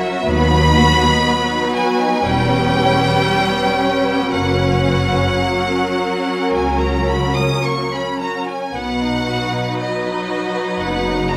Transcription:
Already playing: F#3 C#4 A#4 E5
0.00 F#4
0.24 D#2 B3 B4 B5
0.51 D#4
0.75 F#4
0.99 D#4
1.25 B3
1.50 D#4
1.73 F#4 G#5
1.99 D#4
2.23 E1 E2 G3 C#4 G5
2.49 B3
2.73 C#4
2.98 B3
3.25 G3
3.50 B3
3.77 C#4
4.03 B3
4.31 F#1 F#2 F#3 A#3 F#5
4.60 C#4
4.88 F#4
5.15 C#4
5.42 A#3 A#4
5.70 C#4
5.97 F#4
6.26 C#4
6.53 C#2 A#3 G#5
6.80 C#4 A#5
7.08 F#4 B5
7.35 C#4 D#6
7.64 A#3 C#6
7.92 C#4 B5
8.20 F#4 A#5
8.47 C#4 G#5
8.73 B1 B2 F#3 B3 D#4 B4 F#5
9.00 D#4
9.27 F#4
9.52 D#4
9.76 B3 D#5
10.03 D#4
10.30 F#4
10.56 D#4
10.79 F#1 F#2 B3 F#5
11.07 D#4
11.29 F#4 A#5

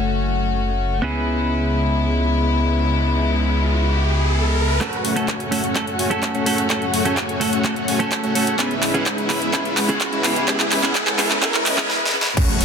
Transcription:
Already playing: F#1 A3 C#4 F#4 A4
1.02 C#2 C#3 G#3 B3 C#4 E4 G#4, riser
4.80 F#2 A3 C#4 F#4 A4 C#5 F#5, kick, clap, closed hi-hat, riser
4.93 closed hi-hat
5.05 open hi-hat
5.16 A3 C#4 F#4 A4 C#5 G#5, closed hi-hat
5.28 kick, clap, closed hi-hat
5.40 closed hi-hat
5.51 A3 C#4 F#4 A4 C#5 F#5, open hi-hat
5.64 closed hi-hat
5.75 A3 C#4 F#4 A4, kick, clap, closed hi-hat
5.87 closed hi-hat
5.99 A3 C#4 F#4 C#5 G#5, open hi-hat
6.10 A3 C#4 F#4 A4, closed hi-hat
6.23 kick, clap, closed hi-hat
6.35 A3 C#4 F#4 C#5 F#5, closed hi-hat
6.46 A3 C#4 F#4 A4, open hi-hat
6.58 closed hi-hat
6.69 A3 C#4 F#4 A4 C#5 F#5, kick, clap, closed hi-hat
6.82 closed hi-hat
6.94 open hi-hat
7.05 A3 C#4 F#4 A4 C#5 G#5, closed hi-hat
7.17 kick, clap, closed hi-hat
7.29 closed hi-hat
7.40 A3 C#4 F#4 A4 C#5 F#5, open hi-hat
7.53 closed hi-hat
7.64 A3 C#4 F#4 A4, kick, clap, closed hi-hat
7.76 closed hi-hat
7.88 A3 C#4 F#4 C#5 G#5, open hi-hat
7.99 A3 C#4 F#4 A4, closed hi-hat
8.12 kick, clap, closed hi-hat
8.23 A3 C#4 F#4 C#5 F#5, closed hi-hat
8.35 A3 C#4 F#4 A4, open hi-hat
8.47 closed hi-hat
8.58 C#2 G#3 B3 C#4 E4 G#4 B4 E5, kick, clap, closed hi-hat
8.71 closed hi-hat
8.83 clap, open hi-hat
8.94 G#3 B3 C#4 E4 G#4 B4 F#5, closed hi-hat
9.06 kick, clap, closed hi-hat
9.18 closed hi-hat
9.30 G#3 B3 C#4 E4 G#4 B4 E5, clap, open hi-hat
9.42 closed hi-hat
9.53 B3 C#4 E4 G#4, kick, clap, closed hi-hat
9.65 closed hi-hat
9.77 G#3 C#4 E4 B4 F#5, clap, open hi-hat
9.89 B3 C#4 E4 G#4, closed hi-hat
10.01 kick, clap, closed hi-hat
10.13 G#3 C#4 E4 B4 E5, closed hi-hat
10.24 B3 C#4 E4 G#4, clap, open hi-hat
10.36 closed hi-hat
10.47 G#3 B3 C#4 E4 G#4 B4 E5, kick, clap, closed hi-hat
10.60 clap, closed hi-hat
10.72 clap, open hi-hat
10.83 G#3 B3 C#4 E4 G#4 B4 F#5, clap, closed hi-hat
10.95 kick, clap, closed hi-hat
11.07 clap, closed hi-hat
11.18 G#3 B3 C#4 E4 G#4 B4 E5, clap, open hi-hat
11.31 clap, closed hi-hat
11.42 B3 C#4 E4 G#4, kick, clap, closed hi-hat
11.54 clap, closed hi-hat
11.66 G#3 C#4 E4 B4 D#5, clap, open hi-hat
11.78 B3 C#4 E4 G#4, clap
11.90 snare
12.06 snare
12.21 snare
12.37 C#3 F#3 A3 C#4 F#4 C#5 F#5, kick, closed hi-hat, crash, ride, impact
12.49 closed hi-hat
12.61 F#1, open hi-hat

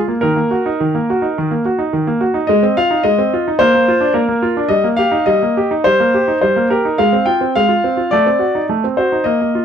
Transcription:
Already playing: F4
0.08 A#3
0.21 D#3 A#4
0.36 A#3
0.51 F#4
0.66 D#4
0.80 D#3
0.95 A#3
1.10 F#4
1.22 D#4
1.38 D#3
1.51 A#3
1.65 F#4
1.79 D#4
1.93 D#3
2.07 A#3
2.21 F#4
2.34 D#4
2.47 G#3 D#5
2.63 C4
2.77 F4 F5
2.91 D#4
3.03 G#3 D#5
3.18 C4
3.33 F4
3.48 D#4
3.59 A#3 C5
3.74 A#3
3.88 F4
4.01 D4
4.14 A#3 A#4
4.28 A#3
4.42 F4
4.57 D4
4.69 G3 D#5
4.84 A#3
4.97 G4 F5
5.12 D#4
5.26 G3 D#5
5.43 A#3
5.57 G4
5.71 D#4
5.84 G3 C5
6.00 A#3
6.14 G4
6.28 D#4
6.41 G3 C5
6.56 A#3
6.70 G4 A#4
6.85 D#4
6.98 G#3 F5
7.13 C4
7.26 F4 G5
7.41 C4
7.55 G#3 F5
7.69 F4
7.84 C4
7.97 F4
8.11 A3 D5
8.26 C4
8.39 F#4
8.55 D#4
8.69 A3
8.84 C4
8.97 F#4 C5
9.12 D#4
9.24 A#3 D#5
9.41 A#3
9.55 F4

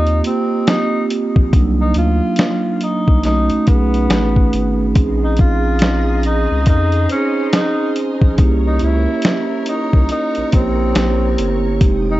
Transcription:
Already playing: D#2 A#3 C4 D#4 F4 G4
0.07 closed hi-hat
0.23 A#3 C4 F4, closed hi-hat
0.27 G4
0.67 D#4, snare, closed hi-hat
1.10 closed hi-hat
1.36 A#1, kick
1.51 C2 F#3 A#3 D4 D#4, kick, closed hi-hat
1.81 D#4
1.94 D2 F4, closed hi-hat
2.36 snare, closed hi-hat
2.81 D#4, closed hi-hat
3.08 C2, kick
3.22 B1 A3 C#4 D#4, snare, closed hi-hat
3.26 F#4
3.50 B1, closed hi-hat
3.66 B1 A3 B3 C#4 D#4 G#4, kick, closed hi-hat
3.94 closed hi-hat
4.10 A1, snare, closed hi-hat
4.36 kick
4.53 G#1, closed hi-hat
4.94 A#1 C4 C#4 D#4 G#4 D#5 A#5 C6, kick, closed hi-hat
5.24 D#4
5.37 F4, kick, closed hi-hat
5.79 snare, closed hi-hat
6.23 D#4, closed hi-hat
6.51 C#2
6.66 F2 D#4, kick, closed hi-hat
6.92 closed hi-hat
7.08 C#4 D#4 C5, closed hi-hat
7.13 G#4
7.53 D#4, snare, closed hi-hat
7.96 closed hi-hat
8.21 A#1, kick
8.37 C2 A#3 C#4 E4 G4 A#4 C#5 C#6, kick, closed hi-hat
8.67 D#4
8.79 C#2, closed hi-hat
8.83 E4
9.22 snare, closed hi-hat
9.66 D#4, closed hi-hat
9.93 C2, kick
10.09 D#4, closed hi-hat
10.35 A#1, closed hi-hat
10.51 A#1 A#3 E4 G4 C#5, kick, closed hi-hat
10.55 C4
10.95 A#1, snare, closed hi-hat
11.38 G1, closed hi-hat
11.79 F1 G#3 C4 D#4 G5 D#6, kick, closed hi-hat
11.83 G4
12.11 D#4

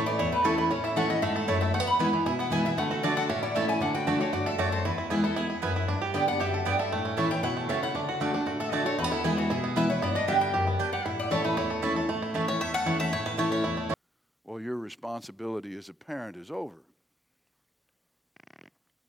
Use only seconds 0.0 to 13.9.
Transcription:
Already playing: A2 A3 E4
0.06 E3 C#4 E4 D5
0.19 E2 E4 C#5
0.32 A3 B4
0.44 E3 A3 C#4 E4 A4 C#5 A5
0.58 E4 B4
0.71 A2 C#4 C#5
0.84 E4 E5
0.96 E3 A3 C#4 E4 A4 C#5 F#5 A5
1.09 C#4 E4 D#5
1.22 G#2 A3 E5
1.36 A4
1.48 F#2 A3 E4 C#5 A5
1.61 A3 E5
1.74 E2 A3 F#5
1.80 B3
1.87 B5
1.99 E3 G#3 B3 E4 B4 G#5
2.13 E3 B3 E4
2.26 B2 E4 G#5
2.39 B3 F#5
2.50 E3 G#3 B3 E4 B4 G#5
2.65 B3 E4 E5
2.77 D3 A3 F#5
2.91 F#4 A4
3.03 D3 A3 D4 F#4 D5 A5
3.17 A4 F#5
3.29 A2 C#4 E5
3.43 E4 D5
3.55 E3 A3 C#4 E4 C#5 E5 A5
3.68 C#4 E4 G#5
3.81 D3 D4 F#5
3.94 F#4 G5
4.07 D3 A3 D4 F#4 D5 E5 A5
4.20 D4 F#4 C#5
4.33 G2 F#4 D5
4.46 A4 E5
4.58 F#2 A3 F#4 C#5 D5 A5
4.72 A4 C5
4.85 E2 E4 B4
4.98 E4
5.10 E3 G#3 B3 E4 B4 G#5
5.23 B3 E4 A4
5.36 E2 E4 G#4
5.50 E4
5.62 F#2 B3 E4 B4 G#5
5.76 E4
5.88 G2 D4
6.02 G4
6.14 D3 G3 B3 G4 D5 G5
6.28 B3 D4 G4 F#5
6.40 F#2 G4 E5
6.54 A4
6.65 G2 B3 G4 D5 G5
6.79 A4 E5
6.92 A2 A3
7.05 C#4
7.17 E3 A3 C#4 E4 C#5 E5 A5
7.30 E3 C#4 E4 G5
7.43 B2 E4 F#5
7.57 A3
7.69 C#3 A3 C#4 E4 C#5 E5 A5
7.83 E4 F#5
7.95 D3 D4
8.09 F#4
8.20 D3 A3 D4 F#4 D5 A5
8.33 D4 F#4
8.46 A2 F#4
8.60 A4 E5
8.72 D3 A3 D4 F#4 D5 A5
8.85 D4 F#4 A4 C#5
8.98 E2 A3 B4
9.04 B3
9.12 E4 A4
9.24 E3 G#3 B3 E4 G#4 B4 G#5
9.37 E3 F#4
9.50 B2 E4 G#4
9.64 B3
9.76 E3 G#3 B3 E4 B4 E5 G#5
9.89 B3 E4 C#5
10.02 G2 B3 D5
10.15 D4 D#5
10.28 D3 G3 B3 G4 D5 E5 G5
10.41 G3 G5
10.54 F#2 G4
10.67 B3
10.79 G2 B3 D4 G4 D5 G5
10.93 G4 F#5
11.06 A2 E4 E5
11.19 D5
11.30 E3 A3 C#4 E4 A4 C#5 A5
11.44 A3 C#4 E4 B4
11.57 E2 E4 C#5
11.70 A4
11.82 E3 A3 C#4 E4 C#5 A5
11.95 C#4 E4 A4
12.09 A2 A3
12.22 E4
12.34 E3 A3 C#4 E4 C#5 A5
12.48 C#4 E4 C#5
12.61 E2 A3 E5
12.74 A4 F#5
12.85 E3 A3 C#4 E4 C#5 A5
12.99 A3 C#4 E4 E5
13.13 A2 A3 C#5
13.26 E4 B4
13.37 E3 A3 C#4 E4 C#5 A5
13.51 C#4 C#5
13.64 E2 E4
13.77 A3
13.89 E3 A3 C#4 E4 C#5 A5

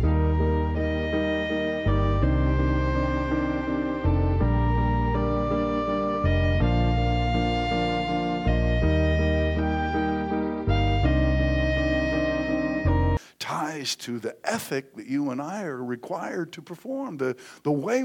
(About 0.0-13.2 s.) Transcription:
0.03 D#2 D#3 G3 A#3 D#4 G4 A#4
0.40 G3 A#3 D#4
0.76 G3 A#3 D#4 D#5
1.13 G3 A#3 D#4
1.49 G3 A#3 D#4
1.86 G1 G3 A#3 D#4 D5
2.22 C2 D#3 C4 D4 C5
2.58 D#3 C4 D4
2.94 D#3 C4 D4
3.31 D#3 C4 D4
3.67 D#3 C4 D4
4.03 F1 D#3 C4 D4 A4
4.40 A#1 D3 G3 A#3 D4 A#4
4.77 G3 A#3 D4
5.14 G3 A#3 D4 D5
5.51 G3 A#3 D4
5.87 G3 A#3 D4
6.24 F1 G3 A#3 D4 D#5
6.60 A#1 F3 A#3 D4 F4 F5
6.97 F3 A#3 D4
7.34 F3 A#3 D4
7.71 F3 A#3 D4
8.08 F3 A#3 D4
8.45 A#1 F3 A#3 D4 D#5
8.82 D#2 D#3 G3 A#3 D#4 G4
9.19 G3 A#3 D#4
9.56 G3 A#3 D#4 G5
9.93 G3 A#3 D#4
10.30 G3 A#3 D#4
10.67 G1 G3 A#3 D#4 F5
11.03 C2 D#3 C4 D4 D#4 D#5
11.39 D#3 C4 D4
11.76 D#3 C4 D4
12.12 D#3 C4 D4
12.48 D#3 C4 D4
12.85 F1 D#3 C4 D4 A#4

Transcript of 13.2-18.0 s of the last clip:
ties to the ethic that you and I are required to perform, the, the way